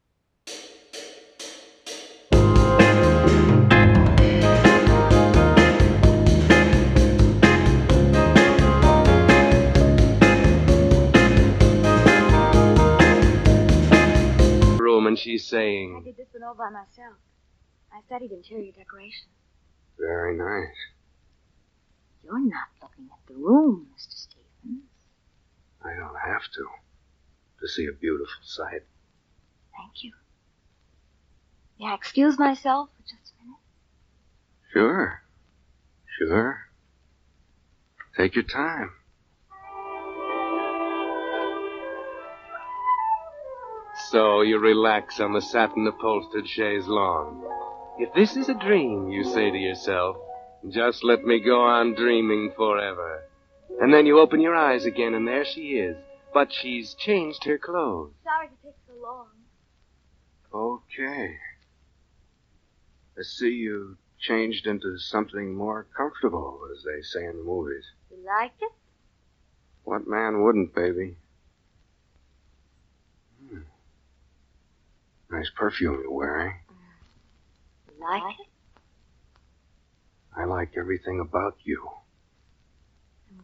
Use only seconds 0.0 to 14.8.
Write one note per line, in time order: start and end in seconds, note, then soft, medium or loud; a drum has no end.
0.47 closed hi-hat medium
0.93 closed hi-hat medium
1.39 closed hi-hat medium
1.86 closed hi-hat medium
2.31 2.52 G#1 loud
2.31 2.67 G#3 medium
2.31 3.91 C4 medium
2.31 2.67 D#4 medium
2.31 3.91 F4 medium
2.31 2.67 F4 medium
2.31 3.91 G#4 medium
2.31 3.91 C5 medium
2.31 2.67 C5 medium
2.31 kick medium
2.31 closed hi-hat medium
2.56 2.76 G#1 medium
2.56 kick medium
2.56 closed hi-hat medium
2.78 2.99 G#2 medium
2.78 3.13 G#3 medium
2.78 2.90 C4 medium
2.78 3.13 D#4 medium
2.78 3.13 F4 medium
2.78 2.90 F4 medium
2.78 2.90 G#4 medium
2.78 2.84 A#4 medium
2.78 snare loud
2.78 closed hi-hat medium
2.84 3.16 C5 medium
3.03 3.22 D#2 medium
3.03 closed hi-hat medium
3.23 3.45 D#2 loud
3.23 3.59 G#3 medium
3.23 3.59 D#4 medium
3.23 3.59 F4 medium
3.23 3.59 G4 medium
3.23 snare soft
3.48 3.68 G#2 medium
3.48 high tom medium
3.71 3.91 G#1 medium
3.71 4.06 G#3 medium
3.71 3.82 C4 medium
3.71 4.06 D#4 medium
3.71 4.06 F4 medium
3.71 3.82 F4 medium
3.71 3.83 G#4 medium
3.71 4.06 C5 medium
3.71 mid tom medium
3.83 mid tom medium
3.94 4.14 G1 medium
3.94 floor tom medium
4.06 floor tom medium
4.18 4.48 G#1 medium
4.18 4.53 G#3 medium
4.18 4.53 D#4 medium
4.18 4.53 F4 medium
4.18 4.53 C5 medium
4.18 kick loud
4.18 crash medium
4.41 4.60 D#4 medium
4.41 4.60 G#4 medium
4.41 4.60 C5 medium
4.41 4.60 D#5 medium
4.41 closed hi-hat medium
4.52 4.62 A#1 medium
4.52 snare soft
4.64 4.99 G#3 medium
4.64 4.75 C4 medium
4.64 4.83 C4 medium
4.64 4.99 D#4 medium
4.64 4.99 F4 medium
4.64 4.83 F4 medium
4.64 4.75 F4 medium
4.64 4.70 G4 medium
4.64 4.83 G#4 medium
4.64 4.76 G#4 medium
4.64 4.83 C5 medium
4.64 snare medium
4.64 closed hi-hat medium
4.69 5.02 G#4 medium
4.76 muted fingered electric bass stroke soft
4.87 5.07 G#1 medium
4.87 5.06 A#3 medium
4.87 5.06 D#4 medium
4.87 5.06 G4 medium
4.87 5.06 A#4 medium
4.87 kick medium
4.87 closed hi-hat medium
5.11 5.31 G#2 medium
5.11 5.46 G#3 medium
5.11 5.30 G#3 medium
5.11 5.46 D#4 medium
5.11 5.29 D#4 medium
5.11 5.29 F4 medium
5.11 5.46 F4 medium
5.11 5.30 G#4 medium
5.11 5.46 C5 medium
5.11 kick medium
5.11 closed hi-hat medium
5.33 5.54 D#2 medium
5.33 5.78 A#3 medium
5.33 5.78 D#4 medium
5.33 5.78 F4 medium
5.33 5.78 A#4 medium
5.33 kick medium
5.33 closed hi-hat medium
5.56 5.67 D#2 medium
5.56 5.92 G#3 medium
5.56 5.68 C4 medium
5.56 5.91 D#4 medium
5.56 5.92 F4 medium
5.56 5.68 F4 medium
5.56 5.68 G#4 medium
5.56 5.63 A#4 medium
5.56 snare medium
5.56 closed hi-hat medium
5.62 5.94 C5 medium
5.80 5.90 F#1 medium
5.80 kick medium
5.80 closed hi-hat medium
5.92 6.02 G1 medium
6.03 6.23 G#1 loud
6.03 6.38 G#3 medium
6.03 6.38 D#4 medium
6.03 6.38 F4 medium
6.03 6.38 D#5 medium
6.03 kick loud
6.03 closed hi-hat medium
6.27 6.66 D#2 medium
6.27 kick medium
6.27 closed hi-hat medium
6.39 snare soft
6.49 6.85 G#3 medium
6.49 6.61 C4 medium
6.49 6.85 D#4 medium
6.49 6.84 F4 medium
6.49 6.61 F4 medium
6.49 6.62 G#4 medium
6.49 6.85 C5 medium
6.49 snare loud
6.49 closed hi-hat medium
6.73 7.13 C2 medium
6.73 kick medium
6.73 closed hi-hat medium
6.95 7.31 G#3 medium
6.95 7.31 D#4 medium
6.95 7.31 F4 medium
6.95 7.31 C5 medium
6.95 kick medium
6.95 closed hi-hat medium
7.18 7.39 G#1 medium
7.18 kick medium
7.18 closed hi-hat medium
7.42 7.63 F1 medium
7.42 7.77 G#3 medium
7.42 7.54 C4 medium
7.42 7.77 D#4 medium
7.42 7.77 F4 medium
7.42 7.54 F4 medium
7.42 7.78 G#4 medium
7.42 7.54 G#4 medium
7.42 snare medium
7.42 closed hi-hat medium
7.66 7.86 C2 medium
7.66 kick medium
7.66 closed hi-hat medium
7.89 8.19 C#2 medium
7.89 8.24 G#3 medium
7.89 8.24 C#4 medium
7.89 7.95 E4 soft
7.89 8.24 C5 medium
7.89 kick medium
7.89 closed hi-hat medium
7.95 8.27 F4 medium
8.12 8.32 D#4 medium
8.12 8.31 G#4 medium
8.12 8.31 C5 medium
8.12 8.32 D#5 medium
8.12 closed hi-hat medium
8.25 8.35 D#2 medium
8.35 8.70 G#3 medium
8.35 8.47 C4 medium
8.35 8.54 C#4 medium
8.35 8.70 C#4 medium
8.35 8.70 F4 medium
8.35 8.54 F4 medium
8.35 8.47 F4 medium
8.35 8.54 G#4 medium
8.35 8.47 G#4 medium
8.35 8.70 C5 medium
8.35 8.54 C#5 medium
8.35 snare loud
8.35 closed hi-hat loud
8.48 muted fingered electric bass stroke soft
8.58 8.98 C#2 medium
8.58 8.78 C4 medium
8.58 8.77 F4 medium
8.58 8.77 G#4 medium
8.58 8.78 C5 loud
8.58 kick medium
8.58 closed hi-hat medium
8.82 9.17 G#3 medium
8.82 9.01 A#3 medium
8.82 9.17 C#4 medium
8.82 9.01 D#4 medium
8.82 9.17 F4 medium
8.82 9.01 G4 medium
8.82 9.01 A#4 medium
8.82 8.88 D5 medium
8.82 kick medium
8.82 closed hi-hat medium
8.88 9.20 D#5 medium
9.05 9.25 F2 medium
9.05 9.50 G#3 medium
9.05 9.50 C#4 medium
9.05 9.49 F4 medium
9.05 9.50 G#4 medium
9.05 kick medium
9.05 closed hi-hat medium
9.28 9.39 C2 medium
9.28 9.64 G#3 medium
9.28 9.40 C4 medium
9.28 9.63 C#4 medium
9.28 9.63 F4 medium
9.28 9.40 F4 medium
9.28 9.40 G#4 medium
9.28 9.64 C#5 medium
9.28 snare medium
9.28 closed hi-hat medium
9.51 9.62 B1 medium
9.51 kick medium
9.51 closed hi-hat medium
9.64 9.74 C2 medium
9.75 9.95 C#2 loud
9.75 10.10 G#3 medium
9.75 10.10 C#4 medium
9.75 10.10 F4 medium
9.75 9.81 C#5 medium
9.75 kick medium
9.75 closed hi-hat medium
9.81 10.13 D#5 medium
9.98 10.38 G#1 medium
9.98 kick medium
9.98 closed hi-hat medium
10.21 10.56 G#3 medium
10.21 10.32 C4 medium
10.21 10.56 C#4 medium
10.21 10.56 F4 medium
10.21 10.33 F4 medium
10.21 10.33 G#4 medium
10.21 10.56 C5 medium
10.21 snare loud
10.21 closed hi-hat medium
10.44 10.84 D#2 medium
10.44 kick medium
10.44 closed hi-hat medium
10.68 11.03 G#3 medium
10.68 11.02 C#4 medium
10.68 11.03 F4 medium
10.68 11.03 C#5 medium
10.68 kick medium
10.68 closed hi-hat medium
10.91 11.11 C#2 medium
10.91 kick medium
10.91 closed hi-hat medium
11.14 11.35 A#1 medium
11.14 11.49 G#3 medium
11.14 11.25 C4 medium
11.14 11.49 C#4 medium
11.14 11.49 F4 medium
11.14 11.25 F4 medium
11.14 11.25 G#4 medium
11.14 11.49 C5 medium
11.14 snare medium
11.14 closed hi-hat medium
11.37 11.57 G1 medium
11.37 kick medium
11.37 closed hi-hat medium
11.60 11.90 G#1 medium
11.60 11.95 G#3 medium
11.60 11.95 D#4 medium
11.60 11.95 F4 medium
11.60 11.95 C5 medium
11.60 kick medium
11.60 closed hi-hat medium
11.83 12.02 D#4 medium
11.83 12.02 G#4 medium
11.83 12.02 C5 medium
11.83 12.02 D#5 medium
11.83 closed hi-hat medium
11.96 12.05 A#1 medium
11.96 snare soft
12.06 12.41 G#3 medium
12.06 12.18 C4 medium
12.06 12.26 C4 medium
12.06 12.41 D#4 medium
12.06 12.41 F4 medium
12.06 12.26 F4 medium
12.06 12.18 F4 medium
12.06 12.41 G4 medium
12.06 12.26 G#4 medium
12.06 12.18 G#4 medium
12.06 12.26 C5 medium
12.06 snare loud
12.06 closed hi-hat medium
12.18 muted fingered electric bass stroke soft
12.29 12.49 G#1 medium
12.29 12.49 A#3 medium
12.29 12.49 D#4 medium
12.29 12.49 G4 medium
12.29 12.49 A#4 medium
12.29 kick medium
12.29 closed hi-hat medium
12.53 12.73 G#2 medium
12.53 12.88 G#3 medium
12.53 12.72 G#3 medium
12.53 12.88 D#4 medium
12.53 12.72 D#4 medium
12.53 12.72 F4 medium
12.53 12.88 F4 medium
12.53 12.72 G#4 medium
12.53 12.88 A#4 medium
12.53 kick medium
12.53 closed hi-hat medium
12.76 12.96 D#2 medium
12.76 13.20 A#3 medium
12.76 13.20 D#4 medium
12.76 13.20 F4 medium
12.76 13.20 A#4 medium
12.76 kick medium
12.76 closed hi-hat medium
12.99 13.09 D#2 medium
12.99 13.34 G#3 medium
12.99 13.10 C4 medium
12.99 13.34 D#4 medium
12.99 13.35 F4 medium
12.99 13.11 F4 medium
12.99 13.11 G#4 medium
12.99 13.35 C5 medium
12.99 snare medium
12.99 closed hi-hat medium
13.22 13.32 F#1 medium
13.22 kick medium
13.22 closed hi-hat medium
13.34 13.44 G1 medium
13.45 13.66 G#1 medium
13.45 13.81 G#3 medium
13.45 13.81 D#4 medium
13.45 13.81 F4 medium
13.45 13.81 D#5 medium
13.45 kick medium
13.45 closed hi-hat medium
13.69 14.09 D#2 medium
13.69 kick medium
13.69 closed hi-hat medium
13.81 snare soft
13.91 14.27 G#3 medium
13.91 14.03 C4 medium
13.91 14.26 D#4 medium
13.91 14.27 F4 medium
13.91 14.03 F4 medium
13.91 14.04 G#4 medium
13.91 14.27 D#5 medium
13.91 snare loud
13.91 closed hi-hat loud
14.15 14.55 C2 medium
14.15 kick medium
14.15 closed hi-hat medium
14.39 14.74 G#3 medium
14.39 14.73 D#4 medium
14.39 14.74 F4 medium
14.39 14.74 C5 medium
14.39 kick medium
14.39 closed hi-hat medium
14.62 14.79 G#1 medium
14.62 14.79 C6 medium
14.62 kick medium
14.62 closed hi-hat medium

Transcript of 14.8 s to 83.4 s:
room and she's saying, I did this one all by myself. I studied interior decoration. Very nice. You're not looking at the room, Mr. Stevens. I don't have to. To see a beautiful sight. Thank you. May I excuse myself for just a minute? Sure. Sure. Take your time. So you relax on the satin upholstered chaise longue. If this is a dream, you say to yourself, just let me go on dreaming forever. And then you open your eyes again, and there she is. But she's changed her clothes. Sorry to take so long. Okay. I see you changed into something more comfortable, as they say in the movies. You like it? What man wouldn't, baby? Hmm. Nice perfume you're wearing. You like it? I like everything about you. I'm